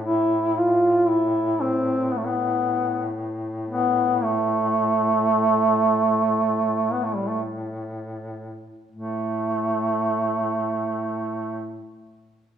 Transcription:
Already playing: A2
0.05 E4
0.58 F4
1.09 E4
1.61 C4
2.12 B3
2.17 A3
2.26 B3
3.68 B3
4.24 A3
6.92 B3
7.04 A3
7.16 G3
7.29 A3
8.92 A2 A3

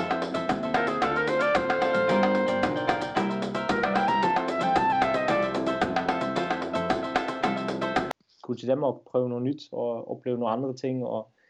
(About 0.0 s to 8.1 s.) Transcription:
Already playing: F2 F3
0.09 C4 E4 A4 C5 E5, pandeiro, tamborim, shaker
0.22 muted cavaquinho stroke, pandeiro
0.34 F2 A4 C5 E5, pandeiro, shaker
0.49 D#2 C3 C4 E4 A4, pandeiro, tamborim, shaker, surdo
0.63 A4 C5 E5, pandeiro, shaker
0.74 F4 A4 A#4 C5 E5, pandeiro, tamborim, shaker
0.87 G#4 A4 C5 E5, pandeiro, shaker
1.02 D2 D3 C4 D4 F4 A4 C5 F5, pandeiro, tamborim, shaker, surdo
1.15 A4 A#4 C5 F5, pandeiro, shaker
1.27 C4 F4 A4 C5, muted cavaquinho stroke, pandeiro, shaker
1.39 A4 C5 D5 F5, pandeiro, shaker
1.55 D2 A2 C4 F4 A4 C5, pandeiro, tamborim, shaker, surdo
1.69 A4 C5 F5, pandeiro, tamborim, shaker
1.81 C4 D4 F4 A4 C5 F5, pandeiro, tamborim
1.93 A1 A4 C5 F5, pandeiro, shaker
2.07 G1 G3 D4 F4 A#4 D5 G5, pandeiro, shaker, surdo
2.22 D4 F4 A#4 D5 G5, pandeiro, tamborim, shaker
2.35 muted cavaquinho stroke, pandeiro
2.46 G1 A#4 D5 G5, pandeiro, shaker
2.62 B1 D3 D4 F4 A#4, pandeiro, tamborim, shaker, surdo
2.76 A#4 D5 G5, pandeiro, shaker
2.87 F4 A#4 D5 G5, pandeiro, tamborim, shaker, surdo
3.00 A#4 D5 G5, pandeiro, shaker
3.15 C2 C3 G3 A#3 E4 A#4 C5 E5, pandeiro, tamborim, shaker, surdo
3.29 A#4 C5 E5, pandeiro, shaker
3.42 muted cavaquinho stroke, pandeiro, shaker
3.54 A#4 C5 E5, pandeiro, shaker
3.69 C2 G2 G3 A#3 E4 A#4, pandeiro, tamborim, shaker, surdo
3.83 A#4 C5 D5 E5, pandeiro, tamborim, shaker
3.95 G3 A#3 E4 A#4 C5 E5 G5, pandeiro, tamborim
4.07 C2 A#4 C5 E5 A#5, pandeiro, shaker
4.22 F2 F3 C4 E4 F4 A4 C5 E5 A5, pandeiro, shaker, surdo
4.36 C4 E4 A4 C5 E5, pandeiro, tamborim, shaker
4.47 E5, muted cavaquinho stroke, pandeiro, shaker
4.59 F2 A4 C5 E5 G5, pandeiro, shaker
4.76 C2 C3 C4 E4 A4 A5, pandeiro, tamborim, shaker, surdo
4.89 A4 C5 E5 G5, pandeiro, shaker
5.01 F4 A4 C5 E5, pandeiro, tamborim, shaker, surdo
5.14 A4 C5 D#5 E5, pandeiro, shaker
5.28 C2 F3 C4 E4 F4 A4 C5 D5 E5, pandeiro, tamborim, shaker, surdo
5.42 A4 C5 E5, pandeiro, shaker
5.55 C4 E4 A4, muted cavaquinho stroke, pandeiro, shaker
5.66 A4 C5 E5, pandeiro, shaker
5.82 F2 C3 C4 E4 A4, pandeiro, tamborim, shaker, surdo
5.96 A4 C5 E5, pandeiro, tamborim, shaker
6.08 C4 E4 F4 A4 C5 E5, pandeiro, tamborim
6.21 C2 A4 C5 E5, pandeiro, shaker
6.36 F2 F3 F4 A4 C5 E5, pandeiro, shaker, surdo
6.49 C4 E4 A4 C5 E5, pandeiro, tamborim, shaker
6.61 muted cavaquinho stroke, pandeiro
6.73 F2 A4 C5 E5, pandeiro, shaker
6.89 C2 C3 C4 E4 A4, pandeiro, tamborim, shaker, surdo
7.03 A4 C5 E5, pandeiro, shaker
7.15 F4 A4 C5 E5, pandeiro, tamborim, shaker
7.28 A4 C5 E5, pandeiro, shaker
7.42 C2 F3 C4 E4 F4 A4 C5 E5, pandeiro, tamborim, shaker, surdo
7.56 A4 C5 E5, pandeiro, shaker
7.68 muted cavaquinho stroke, pandeiro, shaker
7.81 A4 C5 E5, pandeiro, shaker
7.96 D2 C3 C4 E4 A4, pandeiro, tamborim, shaker, surdo

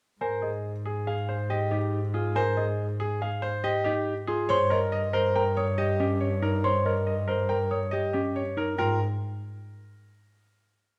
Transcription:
0.21 G#2 A#4 C5 G#5
0.42 G#4 D#5
0.86 G#4
1.07 G#4 F5
1.29 C5
1.50 G4 D#5
1.71 D#4 G4 D#5
2.14 F4 G#4
2.35 A#4 C5 G#5
2.57 G#4 D#5
3.00 G#4
3.22 G#4 F5
3.42 C5
3.64 G4 D#5
3.84 D#4 G4 D#5
4.27 F4 G#4
4.49 G2 C5 C#5 C6
4.70 A#4 D#5
4.92 D#5
5.13 A#4 C5
5.36 A#4 G5 A#5
5.57 C#5 D#6
5.78 G4 D#5
6.00 C#4 G4 D#5
6.20 C#5
6.42 D#4 A#4
6.64 C5 C#5 C6
6.85 A#4 D#5
7.07 D#5
7.28 A#4 C5
7.49 A#4 G5 A#5
7.71 C#5 D#6
7.91 G4 D#5
8.13 C#4 G4 D#5
8.36 C#5
8.57 D#4 A#4
8.78 G#2 F4 A#4 G5

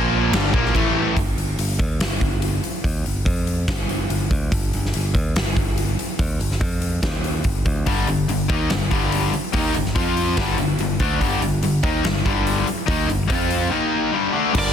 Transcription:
Already playing: A#1 A#2 F3 A#3
0.31 G1 G2 D3 G3, snare, crash
0.53 A#1 A#2 F3 A#3, kick
0.65 snare
0.74 A1 A2 E3 A3, kick, crash
1.17 G1, kick, open hi-hat
1.36 G1, open hi-hat
1.58 G1, open hi-hat
1.79 D#2, kick, open hi-hat
1.99 G1, snare, open hi-hat
2.21 G1, kick, open hi-hat
2.42 open hi-hat
2.63 muted picked electric bass stroke, open hi-hat
2.84 D#2, kick, open hi-hat
3.04 G1, open hi-hat
3.25 F2, kick, open hi-hat
3.47 open hi-hat
3.68 G1, kick, snare, open hi-hat
3.89 G1, open hi-hat
4.10 G1, open hi-hat
4.31 D2, kick, open hi-hat
4.52 G1, kick, open hi-hat
4.73 G1, open hi-hat
4.85 snare
4.94 G1, open hi-hat
5.14 D#2, kick, open hi-hat
5.36 G1, snare, open hi-hat
5.56 G1, kick, open hi-hat
5.78 open hi-hat
5.99 muted picked electric bass stroke, open hi-hat
6.19 D#2, kick, open hi-hat
6.39 G1, open hi-hat
6.51 snare
6.61 F2, kick, open hi-hat
6.82 open hi-hat
7.02 D#2, kick, snare, open hi-hat
7.24 open hi-hat
7.44 G1, kick, open hi-hat
7.65 D2, kick, open hi-hat
7.86 G1 G2 D3 G3, kick, open hi-hat
8.07 G1 G2 D3, open hi-hat
8.28 G1 G2 D3, open hi-hat
8.48 D#2 D#3 A#3 D#4, kick, open hi-hat
8.70 G1 G2 D3, snare, open hi-hat
8.90 G1 G2 D3 G3, kick, open hi-hat
9.12 open hi-hat
9.33 muted distorted electric guitar stroke, muted picked electric bass stroke, muted overdriven electric guitar stroke, open hi-hat
9.53 D#2 D#3 A#3 D#4, kick, open hi-hat
9.74 G1 G2 D3, open hi-hat
9.86 snare
9.95 F2 F3 C4 F4, kick, open hi-hat
10.17 open hi-hat
10.37 G1 G2 D3 G3, kick, snare, open hi-hat
10.58 G1 G2 D3, open hi-hat
10.79 G1 G2 D3, open hi-hat
10.99 D2 D3 A3 D4, kick, open hi-hat
11.20 G1 G2 D3 G3, kick, open hi-hat
11.40 G1 G2 D3, open hi-hat
11.61 G1 G2 D3, open hi-hat
11.83 D#2 D#3 A#3 D#4, kick, open hi-hat
12.03 G1 G2 D3, snare, open hi-hat
12.25 G1 G2 D3 G3, kick, open hi-hat
12.47 open hi-hat
12.67 muted distorted electric guitar stroke, muted overdriven electric guitar stroke, open hi-hat
12.86 D#2 D#3 A#3 D#4, kick, open hi-hat
13.07 G1 G2 D3, open hi-hat
13.27 F2 F3 C4 F4, kick, open hi-hat
13.51 open hi-hat
13.70 D#3 A#3 D#4
14.12 G2 D3 G3
14.33 D3 A3 D4
14.52 G1 G2 D3 G3, kick, crash
14.57 A#3 D4 A#4 D5

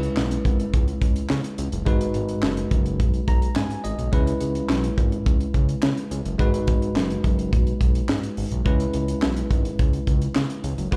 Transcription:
Already playing: G#3 C#4 E4 B4
0.03 closed hi-hat
0.17 B1, snare, clap
0.31 closed hi-hat
0.45 G#1, kick, closed hi-hat
0.60 closed hi-hat
0.74 C#2, kick, closed hi-hat
0.88 closed hi-hat
1.02 C#2, kick, closed hi-hat
1.16 closed hi-hat
1.29 C#3, snare, clap
1.44 closed hi-hat
1.58 C#2, closed hi-hat
1.72 F#1, closed hi-hat
1.86 G#1 G#3 D#4 F#4 B4, kick, closed hi-hat
2.01 closed hi-hat
2.14 G#1, closed hi-hat
2.29 closed hi-hat
2.43 F#1, snare, clap
2.57 closed hi-hat
2.71 F#1, kick, closed hi-hat
2.86 closed hi-hat
3.00 B1, kick, closed hi-hat
3.14 closed hi-hat
3.28 B1 A#5, kick, closed hi-hat
3.42 closed hi-hat
3.56 G#2 G#5, snare, clap
3.70 closed hi-hat
3.84 G#1 D#5, closed hi-hat
3.99 B1, closed hi-hat
4.12 C#2 G#3 C#4 E4 B4, kick, closed hi-hat
4.27 closed hi-hat
4.41 C#2, closed hi-hat
4.55 closed hi-hat
4.69 B1, snare, clap
4.84 closed hi-hat
4.98 G#1, kick, closed hi-hat
5.12 closed hi-hat
5.26 C#2, kick, closed hi-hat
5.41 closed hi-hat
5.54 C#2, kick, closed hi-hat
5.69 closed hi-hat
5.83 C#3, snare, clap
5.97 closed hi-hat
6.11 C#2, closed hi-hat
6.25 F#1, closed hi-hat
6.38 G#1 G#3 D#4 F#4 B4, kick, closed hi-hat
6.54 closed hi-hat
6.67 G#1, kick, closed hi-hat
6.82 closed hi-hat
6.96 F#1, snare, clap
7.10 closed hi-hat
7.24 F#1, kick, closed hi-hat
7.39 closed hi-hat
7.53 B1, kick, closed hi-hat
7.67 closed hi-hat
7.81 B1, kick, closed hi-hat
7.95 closed hi-hat
8.09 G#2, snare, clap
8.23 closed hi-hat
8.37 G#1, open hi-hat
8.52 B1, closed hi-hat
8.65 C#2 G#3 C#4 E4 B4, kick, closed hi-hat
8.80 closed hi-hat
8.94 C#2, closed hi-hat
9.08 closed hi-hat
9.22 B1, snare, clap
9.36 closed hi-hat
9.51 G#1, kick, closed hi-hat
9.65 closed hi-hat
9.79 C#2, kick, closed hi-hat
9.93 closed hi-hat
10.07 C#2, kick, closed hi-hat
10.22 closed hi-hat
10.35 C#3, snare, clap
10.50 closed hi-hat
10.64 C#2, closed hi-hat
10.78 F#1, closed hi-hat
10.91 G#1 G#3 D#4 F#4 B4, kick, closed hi-hat

